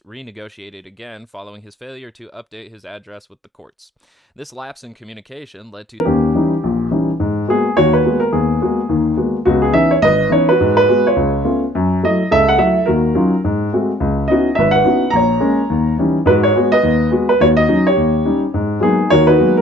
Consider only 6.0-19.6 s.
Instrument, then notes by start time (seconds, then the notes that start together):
grand piano
6.05 D#2 C#4 G4
6.35 E3 G3 C#4 D#4
6.63 A#1 A#2
6.91 E3 G3 C#4 D#4
7.20 G#2
7.48 G#3 A#3 B3 F#4 G#4
7.77 D#2 D#3 F#4 C#5
7.93 B4
8.04 G#3 A#3 B3 F#4
8.20 A#4
8.32 D#2 B3 G#4
8.62 G#3 A#3 B3 F#4
8.89 D#2 D#3
9.17 G#3 A#3 B3 F#4
9.45 C#2 B3 F#4
9.62 G#4
9.73 E3 B3 C#4 D#4 E5
9.91 C#5
10.02 G#1 B4 D#5
10.30 E3 B3 C#4 D#4 C#5
10.49 F#4 B4
10.60 G#2
10.77 B4
10.89 G#3 B3 F#4
11.07 F4 C#5
11.16 C#2
11.44 A3 B3 C#4 F4
11.75 F#2
12.03 F#3 A3 E4 D#5
12.31 C#2 A4 E5
12.48 F#5
12.58 F#3 A3 E4 E5
12.86 D#2 F#4 A#4
13.15 F#3 C#4 D#4 F4
13.44 G#2
13.73 G#3 A3 C4 F#4
14.00 C#2
14.28 B3 C#4 D#4 E4 F#4 D#5
14.55 G#1 E5
14.60 B4
14.71 B4 F#5
14.84 B3 C#4 D#4 E4 F#4
15.10 A#1 A#5
15.16 C#5
15.40 G#3 A#3 C#4
15.70 D#2
15.98 E3 G3 C#4 D#4
16.26 G#2 F#4 B4
16.43 C#5
16.55 G#3 B3 F#4
16.72 B4 D#5
16.83 D#2
17.11 G#3 B3 F#4
17.29 B4
17.40 D#2 F#4 C#5
17.57 D#5
17.68 F#3 C#4 D#4
17.87 G4 C#5
17.97 D#2
18.25 G3 C#4 D#4
18.54 G#2
18.80 F#3 G#3 A#3 B3 D#4 G#4
19.10 D#2 D#3 F#4 A#4 C#5
19.27 D#4 F#4 B4
19.39 F#3 G#3 A#3 B3
19.57 A#4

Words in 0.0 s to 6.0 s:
renegotiated again following his failure to update his address with the courts. This lapse in communication led to